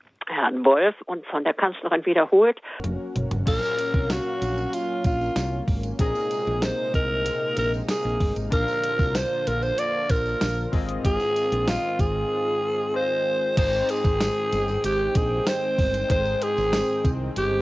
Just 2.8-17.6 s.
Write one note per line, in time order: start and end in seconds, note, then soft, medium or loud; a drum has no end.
2.80 3.43 F#3 medium
2.80 3.43 A#3 medium
2.80 3.42 C#4 medium
2.80 3.43 C#4 medium
2.80 3.43 F#4 medium
2.80 3.44 F#4 medium
2.80 3.43 A#4 medium
2.80 3.44 F#5 medium
2.80 high tom medium
2.84 2.96 F1 medium
2.84 closed hi-hat medium
3.16 3.27 F#1 medium
3.16 closed hi-hat medium
3.16 mid tom medium
3.31 3.43 F#1 medium
3.31 closed hi-hat soft
3.31 floor tom medium
3.46 3.59 A#1 medium
3.46 4.38 A#2 medium
3.46 5.95 F#3 medium
3.46 5.97 F#3 medium
3.46 10.69 A#3 medium
3.46 5.95 C#4 medium
3.46 5.97 C#4 medium
3.46 5.96 A#4 medium
3.46 4.13 A#4 loud
3.46 5.97 F5 medium
3.46 5.96 F5 medium
3.46 kick loud
3.46 closed hi-hat loud
3.46 crash medium
3.46 tambourine soft
3.63 tambourine soft
3.79 closed hi-hat medium
3.79 tambourine soft
3.94 4.18 C2 medium
3.94 kick loud
4.10 4.75 F#4 medium
4.10 snare loud
4.10 closed hi-hat medium
4.10 tambourine medium
4.42 4.65 A#1 medium
4.42 closed hi-hat medium
4.42 tambourine soft
4.57 tambourine soft
4.73 5.05 F4 medium
4.73 closed hi-hat medium
4.73 tambourine soft
5.04 5.28 A#1 medium
5.04 5.65 F4 medium
5.04 kick medium
5.04 closed hi-hat medium
5.04 tambourine soft
5.21 tambourine soft
5.36 5.60 C2 medium
5.36 snare loud
5.36 closed hi-hat medium
5.36 tambourine medium
5.68 5.92 G#1 medium
5.68 kick medium
5.68 open hi-hat medium
5.83 closed hi-hat soft
5.83 tambourine soft
5.99 6.11 A#1 loud
5.99 6.90 A#2 medium
5.99 8.50 C3 medium
5.99 8.50 G#3 medium
5.99 8.48 C4 medium
5.99 8.50 D#4 medium
5.99 8.48 G#4 medium
5.99 6.65 G#4 medium
5.99 8.48 A#4 medium
5.99 8.49 D#5 medium
5.99 kick loud
5.99 closed hi-hat loud
5.99 tambourine soft
6.15 tambourine soft
6.31 closed hi-hat medium
6.31 tambourine soft
6.47 6.71 A#1 medium
6.62 6.95 C5 medium
6.62 snare loud
6.62 closed hi-hat medium
6.62 tambourine medium
6.94 7.30 C2 medium
6.94 7.54 A#4 medium
6.94 kick medium
6.94 closed hi-hat medium
6.94 tambourine soft
7.26 closed hi-hat loud
7.26 tambourine soft
7.57 7.81 A#1 medium
7.57 7.73 A#4 medium
7.57 closed hi-hat medium
7.57 tambourine soft
7.74 tambourine soft
7.89 8.34 G#4 medium
7.89 snare loud
7.89 closed hi-hat medium
7.89 tambourine medium
8.05 8.17 A#1 medium
8.20 8.32 G1 medium
8.20 kick medium
8.20 open hi-hat medium
8.36 8.48 G#1 medium
8.36 closed hi-hat soft
8.36 tambourine soft
8.50 8.64 A#1 loud
8.50 9.43 A#2 medium
8.50 10.71 D3 medium
8.50 10.71 F3 medium
8.50 10.68 D4 medium
8.50 10.69 F4 medium
8.50 10.71 F4 medium
8.50 10.69 A#4 medium
8.50 9.17 A#4 loud
8.50 10.70 F5 medium
8.50 kick loud
8.50 closed hi-hat loud
8.50 tambourine soft
8.68 tambourine soft
8.83 closed hi-hat medium
8.83 tambourine soft
8.99 9.23 C2 medium
8.99 kick medium
8.99 tambourine soft
9.15 9.49 C5 loud
9.15 snare loud
9.15 closed hi-hat medium
9.15 tambourine medium
9.47 9.71 A#1 medium
9.47 9.64 A#4 medium
9.47 closed hi-hat medium
9.47 tambourine soft
9.62 9.80 C5 loud
9.62 tambourine soft
9.78 10.12 D5 loud
9.78 closed hi-hat loud
9.78 tambourine medium
10.09 10.34 A#1 medium
10.09 10.73 A#4 medium
10.09 kick medium
10.09 closed hi-hat medium
10.09 tambourine soft
10.26 tambourine soft
10.41 10.65 A#1 medium
10.41 snare loud
10.41 closed hi-hat medium
10.41 tambourine medium
10.72 10.97 G#1 medium
10.72 11.64 G#2 medium
10.72 13.54 D#3 medium
10.72 13.54 G#3 medium
10.72 12.90 C4 medium
10.72 13.54 C4 medium
10.72 13.54 F4 medium
10.72 12.90 F4 medium
10.72 12.90 G#4 medium
10.72 12.91 D#5 medium
10.72 kick medium
10.72 open hi-hat medium
10.89 closed hi-hat soft
11.04 11.17 G#1 medium
11.04 11.70 G#4 loud
11.04 kick loud
11.04 closed hi-hat loud
11.04 tambourine soft
11.20 tambourine soft
11.36 closed hi-hat medium
11.36 tambourine soft
11.52 11.76 A#1 medium
11.52 closed hi-hat medium
11.68 12.02 F4 medium
11.68 snare loud
11.68 closed hi-hat loud
11.68 tambourine medium
11.99 12.23 G#1 medium
11.99 12.95 G#4 loud
11.99 kick medium
11.99 closed hi-hat medium
11.99 tambourine soft
12.94 13.57 C4 medium
12.94 13.57 F4 soft
12.94 13.58 G#4 medium
12.94 13.54 C5 loud
12.94 13.58 D#5 medium
13.57 13.81 G#1 loud
13.57 14.48 G#2 medium
13.57 17.61 D#3 medium
13.57 16.06 G#3 medium
13.57 17.61 G#3 medium
13.57 17.61 C4 medium
13.57 16.06 D#4 medium
13.57 13.92 C5 loud
13.57 16.07 C5 medium
13.57 17.61 G5 medium
13.57 16.06 G5 medium
13.57 kick loud
13.57 closed hi-hat loud
13.57 crash medium
13.57 tambourine soft
13.73 tambourine soft
13.89 14.84 G#4 loud
13.89 closed hi-hat medium
13.89 tambourine soft
14.05 14.28 G#1 loud
14.05 kick loud
14.05 tambourine soft
14.21 snare loud
14.21 closed hi-hat medium
14.21 tambourine medium
14.52 14.76 G1 loud
14.52 closed hi-hat medium
14.52 tambourine soft
14.68 tambourine soft
14.84 15.08 G#1 medium
14.84 15.18 G4 medium
14.84 closed hi-hat loud
14.84 tambourine medium
15.15 15.39 A#1 medium
15.15 15.49 G#4 medium
15.15 kick loud
15.15 closed hi-hat medium
15.15 tambourine soft
15.47 16.11 C5 loud
15.47 snare loud
15.47 closed hi-hat medium
15.47 tambourine medium
15.79 16.02 G1 medium
15.79 kick medium
15.79 open hi-hat medium
15.94 closed hi-hat soft
15.94 tambourine soft
16.09 16.34 G#1 loud
16.09 17.01 G#2 medium
16.09 17.61 G#3 medium
16.09 17.61 D#4 medium
16.09 16.44 C5 loud
16.09 17.61 C5 medium
16.09 17.61 G5 medium
16.09 kick loud
16.09 closed hi-hat loud
16.09 tambourine soft
16.25 tambourine soft
16.42 17.10 G#4 loud
16.42 closed hi-hat medium
16.42 tambourine soft
16.57 16.81 G#1 loud
16.57 tambourine soft
16.73 snare loud
16.73 closed hi-hat loud
16.73 tambourine medium
17.05 17.29 C2 medium
17.05 kick medium
17.05 closed hi-hat medium
17.05 tambourine soft
17.36 17.60 G1 medium
17.36 17.61 G4 medium
17.36 closed hi-hat loud
17.36 tambourine medium